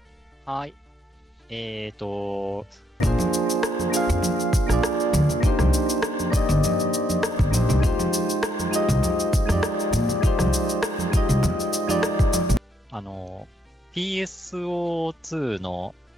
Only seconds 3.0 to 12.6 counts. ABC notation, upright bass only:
X:1
M:4/4
L:1/16
Q:1/4=100
K:Fdor
V:1 name="Upright bass" clef=bass
B,,, z6 F,, z3 B,,, z2 D,, z | z C,, z4 z G,,, z4 z G,,, B,,, C,, | F,, z6 C,, z3 F,, z2 B,, z | z C,, z4 z C,, F,, z6 B,,, |]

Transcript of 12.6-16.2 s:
あの、PSO2 の